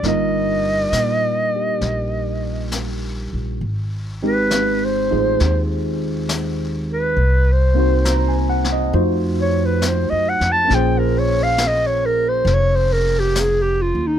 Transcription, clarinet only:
0.08 2.69 D#5 medium
4.26 4.86 B4 medium
4.84 5.71 C5 medium
6.93 7.54 B4 medium
7.52 8.37 C5 medium
9.42 9.67 C#5 medium
9.66 9.90 B4 medium
9.88 10.11 C5 medium
10.10 10.30 D#5 medium
10.29 10.54 F#5 medium
10.52 10.76 A5 loud
10.75 11.00 G5 medium
10.98 11.20 A#4 medium
11.19 11.45 C#5 medium
11.43 11.69 F5 medium
11.67 11.88 D#5 medium
11.87 12.07 C#5 medium
12.06 12.30 A#4 medium
12.29 12.55 C5 medium
12.54 12.77 C#5 medium
12.75 12.94 C5 medium
12.93 13.21 A#4 medium
13.20 13.42 G4 medium
13.40 13.63 G#4 medium
13.62 13.83 G4 medium
13.82 14.09 F4 medium
14.07 14.19 D#4 medium

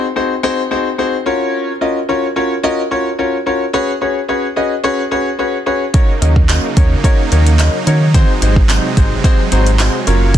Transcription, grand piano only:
0.16 0.33 C4 medium
0.16 0.33 D#4 medium
0.16 0.33 F#4 medium
0.16 0.33 G#4 medium
0.16 0.33 C5 loud
0.43 0.60 C4 loud
0.43 0.60 D#4 loud
0.43 0.60 F#4 loud
0.43 0.60 G#4 loud
0.43 0.60 C5 loud
0.71 0.88 C4 loud
0.71 0.88 D#4 medium
0.71 0.88 F#4 medium
0.71 0.88 G#4 medium
0.71 0.88 C5 loud
0.98 1.15 C4 medium
0.98 1.15 D#4 medium
0.98 1.15 F#4 medium
0.98 1.15 G#4 medium
0.98 1.15 C5 loud
1.26 1.71 C#4 loud
1.26 1.71 F4 medium
1.26 1.71 F#4 medium
1.26 1.71 A#4 medium
1.26 1.71 C#5 loud
1.81 1.98 C#4 medium
1.81 1.98 F4 medium
1.81 1.98 F#4 medium
1.81 1.98 A#4 medium
1.81 1.98 D#5 loud
2.09 2.25 C#4 medium
2.09 2.25 F4 medium
2.09 2.25 F#4 medium
2.09 2.25 A#4 medium
2.09 2.26 C#5 loud
2.36 2.53 C#4 medium
2.36 2.53 F4 medium
2.36 2.53 F#4 medium
2.36 2.53 A#4 medium
2.36 2.53 C#5 loud
2.63 2.80 C#4 loud
2.63 2.80 F4 loud
2.63 2.80 F#4 loud
2.63 2.80 A#4 loud
2.63 2.80 D#5 loud
2.91 3.08 C#4 medium
2.91 3.08 F4 medium
2.91 3.08 F#4 medium
2.91 3.08 A#4 medium
2.91 3.08 C#5 loud
3.19 3.35 C#4 medium
3.19 3.35 F4 medium
3.19 3.35 F#4 medium
3.19 3.35 A#4 medium
3.19 3.36 C#5 loud
3.46 3.63 C#4 medium
3.46 3.63 F4 medium
3.46 3.63 F#4 medium
3.46 3.63 A#4 medium
3.46 3.63 C#5 loud
3.73 3.90 C#4 loud
3.73 3.90 F#4 loud
3.73 3.90 G#4 loud
3.73 3.90 B4 loud
3.73 3.90 C#5 loud
4.01 4.18 C#4 medium
4.01 4.18 F#4 medium
4.01 4.18 G#4 medium
4.01 4.18 B4 medium
4.01 4.18 C#5 medium
4.28 4.45 C#4 medium
4.28 4.45 F#4 medium
4.28 4.45 G#4 medium
4.28 4.45 B4 medium
4.28 4.46 C#5 loud
4.56 4.73 C#4 medium
4.56 4.73 F#4 medium
4.56 4.73 G#4 medium
4.56 4.73 B4 medium
4.56 4.73 D#5 loud
4.84 5.00 C#4 loud
4.84 5.00 F#4 loud
4.84 5.01 G#4 loud
4.84 5.01 B4 loud
4.84 5.01 C#5 loud
5.11 5.28 C#4 medium
5.11 5.28 F#4 medium
5.11 5.28 G#4 medium
5.11 5.28 B4 medium
5.11 5.28 C#5 loud
5.39 5.55 C#4 medium
5.39 5.55 F#4 medium
5.39 5.56 G#4 medium
5.39 5.56 B4 medium
5.39 5.56 C#5 loud
5.66 5.83 C#4 medium
5.66 5.83 F#4 medium
5.66 5.83 G#4 medium
5.66 5.83 B4 medium
5.66 5.83 C#5 loud
5.94 6.10 C#4 loud
5.94 6.10 D#4 loud
5.94 6.11 F#4 loud
5.94 6.11 A#4 loud
5.94 6.11 C#5 loud
6.21 6.38 C#4 medium
6.21 6.38 D#4 medium
6.21 6.38 F#4 medium
6.21 6.38 A#4 medium
6.21 6.38 D#5 medium
6.49 6.66 C#4 medium
6.49 6.66 D#4 medium
6.49 6.66 F#4 medium
6.49 6.66 A#4 medium
6.49 6.66 D#5 loud
6.77 6.93 C#4 medium
6.77 6.93 D#4 medium
6.77 6.93 F#4 medium
6.77 6.93 A#4 medium
6.77 6.93 C#5 loud
7.04 7.21 C#4 loud
7.04 7.21 D#4 loud
7.04 7.21 F#4 loud
7.04 7.21 A#4 loud
7.04 7.21 C#5 loud
7.32 7.48 C#4 medium
7.32 7.48 D#4 medium
7.32 7.48 F#4 medium
7.32 7.48 A#4 medium
7.32 7.49 C#5 loud
7.59 7.76 C#4 medium
7.59 7.76 D#4 medium
7.59 7.76 F#4 medium
7.59 7.76 A#4 medium
7.59 7.76 D#5 loud
7.87 8.03 C#4 medium
7.87 8.03 D#4 medium
7.87 8.03 F#4 medium
7.87 8.03 A#4 medium
7.87 8.04 C#5 loud
8.14 8.31 C4 loud
8.14 8.31 D#4 loud
8.14 8.31 F#4 loud
8.14 8.31 G#4 loud
8.14 8.31 C5 loud
8.42 8.58 C4 medium
8.42 8.59 D#4 medium
8.42 8.59 F#4 medium
8.42 8.59 G#4 medium
8.42 8.59 C5 medium
8.70 8.86 C4 medium
8.70 8.86 D#4 medium
8.70 8.86 F#4 medium
8.70 8.86 G#4 medium
8.70 8.86 C5 loud
8.97 9.13 C4 medium
8.97 9.14 D#4 medium
8.97 9.14 F#4 medium
8.97 9.14 G#4 medium
8.97 9.14 C5 loud
9.24 9.41 C4 loud
9.24 9.41 D#4 loud
9.24 9.41 F#4 loud
9.24 9.41 G#4 loud
9.24 9.41 C5 loud
9.52 9.69 C4 loud
9.52 9.69 D#4 medium
9.52 9.69 F#4 medium
9.52 9.69 G#4 medium
9.52 9.69 C5 loud
9.52 9.78 A#5 medium
9.79 9.96 C4 medium
9.79 9.96 D#4 medium
9.79 9.96 F#4 medium
9.79 9.96 G#4 medium
9.79 9.96 C5 loud
9.79 10.05 G#5 medium
10.07 10.37 C#4 medium
10.07 10.37 F4 medium
10.07 10.37 F#4 medium
10.07 10.37 A#4 medium
10.07 10.37 C#5 loud
10.07 10.33 F#5 medium

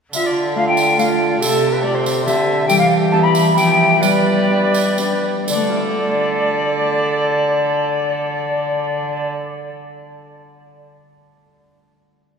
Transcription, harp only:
0.13 1.43 D3 soft
0.55 0.97 A3 soft
0.55 0.97 F4 soft
0.98 1.43 A3 soft
0.98 1.43 F4 soft
1.41 2.70 C3 soft
1.83 2.25 C4 soft
1.83 2.25 G4 soft
2.25 2.70 D3 soft
2.25 2.70 C4 soft
2.25 3.12 G4 soft
2.69 4.01 G3 medium
3.13 3.55 B3 soft
3.13 3.55 E4 soft
3.13 3.55 G4 soft
3.56 4.04 F3 soft
3.56 4.48 B3 soft
3.56 4.04 E4 soft
3.56 4.49 G4 soft
4.02 5.50 G3 soft
4.49 4.97 B3 soft
4.49 4.97 D4 soft
4.49 4.97 G4 soft
4.98 5.50 B3 soft
4.98 5.61 D4 soft
4.98 5.50 G4 soft
5.49 9.88 D3 soft
5.55 9.95 A3 soft
5.63 10.02 D4 soft
5.70 10.09 F4 soft
5.77 10.12 D5 soft

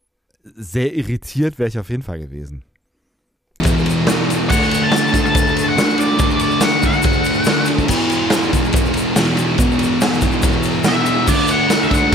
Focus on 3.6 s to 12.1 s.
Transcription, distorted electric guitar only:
3.60 4.07 E2 medium
3.60 4.08 B2 medium
3.60 4.08 E3 medium
4.08 4.49 E2 medium
4.08 4.50 B2 medium
4.08 4.51 E3 medium
4.51 5.16 D3 loud
4.51 5.15 A3 loud
4.51 5.12 D4 medium
5.13 5.77 A3 medium
5.13 5.75 D4 medium
5.17 5.76 D3 medium
5.77 6.17 D3 medium
5.77 6.19 A3 medium
5.77 6.20 D4 medium
6.18 6.81 D3 loud
6.18 6.82 A3 loud
6.23 6.82 D4 loud
6.83 7.46 A3 medium
6.83 7.45 D4 loud
6.88 7.45 D3 medium
7.47 7.87 D3 medium
7.47 7.89 A3 medium
7.51 7.90 D4 medium
7.89 8.56 E2 medium
7.89 8.52 B2 medium
7.89 8.52 E3 loud
8.52 9.15 B2 medium
8.52 9.14 E3 loud
8.57 9.15 E2 medium
9.16 9.55 E2 medium
9.16 9.57 B2 medium
9.21 9.59 E3 medium
9.56 10.19 E2 medium
9.56 10.20 B2 loud
9.56 10.20 E3 loud
10.21 10.85 E2 medium
10.21 10.84 B2 medium
10.21 10.83 E3 medium
10.86 11.26 E2 medium
10.86 11.27 B2 medium
10.86 11.28 E3 medium
11.28 11.90 D3 medium
11.28 11.91 A3 loud
11.28 11.91 D4 loud
11.91 12.14 A3 medium
11.91 12.14 D4 medium
11.95 12.14 D3 medium

